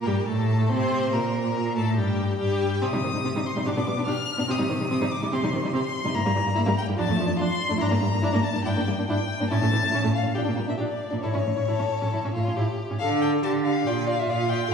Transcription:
0.05 cello G2, viola G3, violin G4 G5
0.26 cello A2, viola A3, violin A4 A5
0.68 cello C3, viola C4, violin C5 C6
1.12 cello A#2, viola A#3, violin A#4 A#5
1.76 cello A2, viola A3, violin A4 A5
1.96 cello G2, viola G3, violin G4 G5
2.38 cello G2, viola G3, violin G4 G5
2.81 cello C3, viola C4, violin G4 D#6
2.93 cello C3, viola G3, violin D#4
3.04 cello C3, viola D#3, violin C4
3.14 cello C3, viola G3, violin D#4
3.24 cello C3, viola C4, violin G4
3.35 cello C3, viola G3, violin D#4
3.46 violin C6
3.56 cello C3, viola G3, violin D#4
3.65 cello B2, viola D4, violin G4 D6
3.77 cello B2, viola B3, violin D4
3.87 cello B2, viola G3, violin B3
3.97 cello B2, viola B3, violin D4
4.06 cello B2, viola D4, violin G4 F6
4.38 cello B2, viola B3, violin D4
4.48 cello C3, viola C4, violin G4 D#6
4.58 cello C3, viola G3, violin D#4
4.69 cello C3, viola D#3, violin C4
4.80 cello C3, viola G3, violin D#4
4.90 cello C3, viola C4, violin G4
5.01 cello C3, viola G3, violin D#4
5.12 violin D6
5.22 cello C3, viola G3, violin D#4
5.32 cello C3, viola C4, violin G4 C6
5.43 cello C3, viola G3, violin D#4
5.53 cello C3, viola D#3, violin C4
5.63 cello C3, viola G3, violin D#4
5.73 cello C3, viola C4, violin G4 C6
6.04 cello C3, viola G3, violin D#4
6.15 cello G2, viola A#3, violin E4 A#5
6.25 cello G2, viola G3, violin A#3
6.35 cello G2, viola E3, violin G3
6.45 cello G2, viola G3, violin A#3
6.55 cello G2, viola A#3, violin E4
6.66 cello G2, viola G3, violin A#3
6.78 violin G5
6.87 cello G2, viola G3, violin A#3
6.96 cello F2, viola D4, violin F4 A5
7.06 cello F2, violin D4
7.10 viola A3
7.16 cello F2, violin A3
7.20 viola F3
7.26 cello F2, viola A3, violin D4
7.36 cello F2, violin F4 C6
7.41 viola D4
7.68 cello F2, viola A3, violin D4
7.77 violin E4 A#5
7.81 cello G2, viola D4
7.89 cello G2, viola A#3, violin D4
8.01 cello G2, viola G3, violin A#3
8.12 cello G2, viola A#3, violin D4
8.22 cello G2, viola D4, violin E4
8.33 cello G2, viola A#3, violin D4
8.43 violin A5
8.53 cello G2, viola A#3, violin D4
8.64 cello G2, viola D4, violin E4 G5
8.77 cello G2, viola A#3, violin D4
8.87 cello G2, viola G3, violin A#3
8.98 cello G2, viola A#3, violin D4
9.06 cello G2, viola D4, violin E4 G5
9.40 cello G2, viola A#3, violin D4
9.50 cello A2, viola C#4, violin E4 A5
9.61 cello A2, viola A3, violin C#4
9.71 cello A2, viola E3, violin A3
9.82 cello A2, viola A3, violin C#4
9.91 cello A2, viola C#4, violin E4
10.02 cello A2, viola A3, violin C#4
10.15 violin F5
10.23 cello A2, viola A3, violin C#4
10.34 cello A#2, viola D4, violin G4 G5
10.44 cello A#2, viola A#3, violin D4
10.56 cello A#2, viola G3, violin A#3
10.67 cello A#2, viola A#3, violin D4 E5
10.77 cello A#2, viola D4, violin G4 D5
11.10 cello A#2, viola A#3, violin D4
11.22 cello A2, viola E4, violin A4 C#5
11.33 cello A2, viola C#4, violin E4
11.45 cello A2, viola A3, violin C#4
11.56 cello A2, viola C#4, violin E4
11.67 cello A2, viola E4, violin A4
11.79 cello A2, viola C#4
12.01 cello A2, viola C#4
12.13 cello A2, viola E4
12.25 cello A2, viola C#4
12.34 cello A2, viola A3, violin F4
12.46 cello A2, viola C#4
12.56 cello A2, viola E4, violin G4
12.90 cello A2, viola C#4
12.99 cello D3, violin A4 F5, viola A4
13.21 violin A4 G5
13.43 cello D3, viola G4, violin A4 A5
13.64 violin A4 F5
13.86 cello A#2, viola F4, violin D5 G5
14.07 violin D5 F5
14.19 violin E5
14.29 cello A#2, violin D5 F5
14.49 violin D5 G5
14.70 viola A4

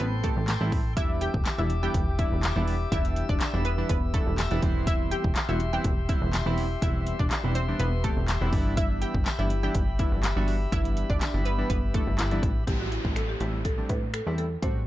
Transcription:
Already playing: pipe organ A4 G5 C6
0.00 analog synth bass A1, synth pluck B3 B4
0.23 synth keys E3 G3 A3 C4 G4, synth pluck A3 A4, kick, closed hi-hat
0.36 analog synth bass A1
0.48 snare, clap, closed hi-hat, tambourine
0.61 analog synth bass A1, synth keys E3 G3 A3 C4 E4
0.72 kick, open hi-hat
0.96 analog synth bass E1, synth keys E3 G3 B3 D4 E4, synth pluck E4 E5, pipe organ G4 E5 D6, kick, closed hi-hat
1.21 synth pluck G4 G5, closed hi-hat
1.34 analog synth bass E1, kick
1.45 snare, clap, closed hi-hat, tambourine
1.58 analog synth bass E1, synth keys E3 G3 B3 D4 E4, synth pluck E4 E5
1.70 closed hi-hat
1.83 synth keys E3 G3 B3 D4 E4, synth pluck G4 G5
1.94 analog synth bass E1, kick, closed hi-hat
2.18 synth keys E3 G3 B3 D4 E4, synth pluck E4 E5, kick, closed hi-hat
2.32 analog synth bass E1
2.43 snare, clap, closed hi-hat, tambourine
2.56 analog synth bass E1, synth keys E3 G3 B3 D4 E4
2.68 open hi-hat
2.92 analog synth bass E1, synth keys E3 G3 B3 D4 G4, synth pluck E4 E5, pipe organ E6, kick, closed hi-hat
3.05 closed hi-hat
3.16 closed hi-hat
3.29 analog synth bass E1, synth pluck D4 D5, kick
3.41 snare, clap, closed hi-hat, tambourine
3.53 analog synth bass E1, synth keys E3 G3 B3 D4 E4
3.65 synth pluck B3 B4, closed hi-hat
3.78 synth keys E3 G3 B3 D4 E4
3.89 analog synth bass E1, synth pluck B3 B4, kick, closed hi-hat
4.14 synth keys E3 G3 B3 D4 E4, synth pluck A3 A4, kick, closed hi-hat
4.27 analog synth bass E1
4.38 snare, clap, closed hi-hat, tambourine
4.51 analog synth bass E1, synth keys E3 G3 B3 D4 E4, closed hi-hat
4.62 analog synth bass E1, synth keys E3 G3 B3 C4 E4, pipe organ G4 C6, kick, closed hi-hat
4.87 synth pluck E4 E5, kick, closed hi-hat
5.11 synth pluck G4 G5, closed hi-hat
5.24 analog synth bass E1, kick
5.36 snare, clap, closed hi-hat, tambourine
5.48 analog synth bass E1, synth keys E3 G3 B3 C4 F#4, synth pluck E4 E5
5.60 closed hi-hat
5.73 synth keys E3 G3 B3 C4 E4, synth pluck G4 G5
5.84 analog synth bass E1, kick, closed hi-hat
6.09 synth keys E3 G3 B3 C4 E4, synth pluck E4 E5, kick, closed hi-hat
6.22 analog synth bass E1
6.33 snare, clap, closed hi-hat, tambourine
6.46 analog synth bass E1, synth keys E3 G3 B3 C4 E4
6.58 open hi-hat
6.82 analog synth bass E1, synth keys E3 G3 B3 C4 E4, synth pluck E4 E5, kick, closed hi-hat
7.07 closed hi-hat
7.19 analog synth bass E1, synth pluck D4 D5, kick
7.31 snare, clap, closed hi-hat, tambourine
7.44 analog synth bass E1, synth keys E3 G3 B3 C4 E4
7.55 synth pluck C4 C5, closed hi-hat
7.68 synth keys E3 G3 B3 C4 D4
7.79 analog synth bass E1, synth pluck B3 B4, closed hi-hat
8.04 synth keys E3 G3 B3 C4 G4, synth pluck A3 A4, kick, closed hi-hat
8.17 analog synth bass E1
8.28 snare, clap, closed hi-hat, tambourine
8.41 analog synth bass E1, synth keys E3 G3 B3 C4 E4
8.53 analog synth bass G1, synth keys E3 G3 B3 D4 E4, pipe organ G4 B5, kick, open hi-hat
8.77 synth pluck E4 E5, kick, closed hi-hat
9.02 synth pluck G4 G5, closed hi-hat
9.14 analog synth bass G1, kick
9.26 snare, clap, closed hi-hat, tambourine
9.39 analog synth bass G1, synth keys E3 G3 B3 D4 E4, synth pluck E4 E5
9.50 closed hi-hat
9.63 synth keys E3 G3 B3 D4 E4, synth pluck G4 G5
9.75 analog synth bass G1, kick, closed hi-hat
9.99 synth keys E3 G3 B3 D4 E4, synth pluck E4 E5, kick, closed hi-hat
10.12 analog synth bass G1
10.23 snare, clap, closed hi-hat, tambourine
10.36 analog synth bass G1, synth keys E3 G3 B3 D4 F#4
10.48 open hi-hat
10.72 analog synth bass G1, synth keys E3 G3 B3 D4 E4, synth pluck E4 E5, kick, closed hi-hat
10.85 closed hi-hat
10.97 closed hi-hat
11.10 analog synth bass G1, synth pluck D4 D5, kick
11.21 snare, clap, closed hi-hat, tambourine
11.34 analog synth bass G1, synth keys E3 G3 B3 D4 E4
11.45 synth pluck B3 B4, closed hi-hat
11.58 synth keys E3 G3 B3 D4 E4
11.70 analog synth bass G1, synth pluck B3 B4, kick, closed hi-hat
11.94 synth keys E3 G3 B3 D4 E4, synth pluck A3 A4, kick, closed hi-hat
12.07 analog synth bass G1
12.19 analog synth bass G1, marimba E4, snare, clap, closed hi-hat, tambourine
12.31 synth keys E3 G3 B3 D4 E4, closed hi-hat
12.43 analog synth bass A1, kick, closed hi-hat
12.67 analog synth bass A1, synth keys G3 A3 C4 E4, marimba G4, kick, closed hi-hat, downlifter
12.80 marimba F#4
12.92 marimba E4, closed hi-hat
13.04 analog synth bass A1, synth keys G3 A3 C4 E4, kick
13.16 marimba A4, finger snap, closed hi-hat
13.29 marimba G4
13.40 analog synth bass A1, synth keys G3 A3 C4 E4, marimba G4, closed hi-hat
13.65 marimba A4, kick, closed hi-hat
13.78 synth keys G3 A3 C4 D4
13.89 analog synth bass A2, marimba B4, kick, closed hi-hat
14.14 marimba A4, finger snap, closed hi-hat
14.26 analog synth bass E2, synth keys G3 A3 C4 E4
14.38 marimba A4, closed hi-hat
14.62 analog synth bass A1, synth keys G3 A3 C4 F#4, marimba C5, kick, closed hi-hat

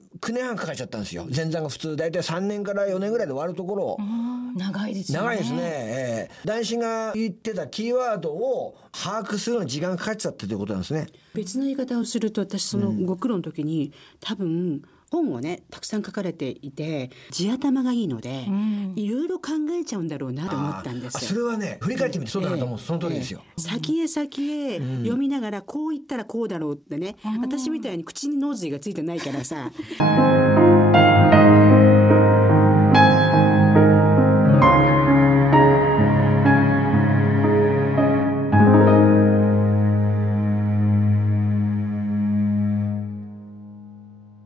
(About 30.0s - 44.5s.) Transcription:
Already playing: harp G#2 C4 D#4 F4, cello section G#2, grand piano G#2 D#3 C4 D#4 F4 G#5 A#5 C6
30.17 grand piano C4
30.56 grand piano D#4 F4
30.94 grand piano D#3 F5
31.15 harp G#2
31.19 harp C4
31.24 harp D#4
31.29 grand piano G#2 D#5, harp A#4
31.33 cello section G#2
31.70 grand piano C4
32.10 grand piano D#4 A#4
32.49 grand piano D#3
32.91 grand piano C4 G#5
33.33 grand piano D#3
33.75 grand piano D#4 A#4
34.17 grand piano C4
34.45 harp C#3
34.49 harp C#4
34.53 harp D#4
34.58 grand piano C#2 C6, harp G#4
34.64 cello section C#3
35.07 grand piano C#4
35.52 grand piano D#4 G#4 A#5
35.98 grand piano G#2
36.44 grand piano C#4 G#5
36.93 grand piano G#2
37.43 grand piano D#4 G#4
37.97 grand piano C#4 D#5
38.52 grand piano G#2 G#5, harp G#2, cello section G#2
38.59 grand piano G#3, harp G#3
38.66 grand piano C4, harp C4
38.73 grand piano D#4, harp D#4
38.80 grand piano A#4, harp A#4
38.87 grand piano D#5, harp D#5

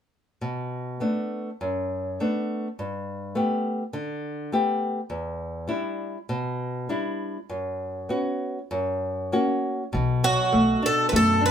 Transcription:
0.41 nylon-string guitar B2
1.00 nylon-string guitar A3 B3 D4
1.61 nylon-string guitar F#2
2.20 nylon-string guitar A3 B3 D4
2.79 nylon-string guitar G2
3.35 nylon-string guitar A3 B3 G4
3.93 nylon-string guitar D3
4.52 nylon-string guitar A3 B3 G4
5.10 nylon-string guitar E2
5.68 nylon-string guitar G3 D4 E4
6.29 nylon-string guitar B2
6.89 nylon-string guitar G3 D4 E4
7.50 nylon-string guitar F#2
8.09 nylon-string guitar B3 C#4 F#4
8.71 nylon-string guitar F#2
9.32 nylon-string guitar A#3 C#4 F#4
9.93 upright bass B1, nylon-string guitar B2
10.24 nylon-string guitar F#3, twelve-string acoustic guitar F#4
10.52 upright bass B1, nylon-string guitar A3
10.82 nylon-string guitar D4, twelve-string acoustic guitar A4
11.09 upright bass F#2, nylon-string guitar A3, twelve-string acoustic guitar B4
11.16 twelve-string acoustic guitar A4
11.41 nylon-string guitar D4
11.46 twelve-string acoustic guitar B4

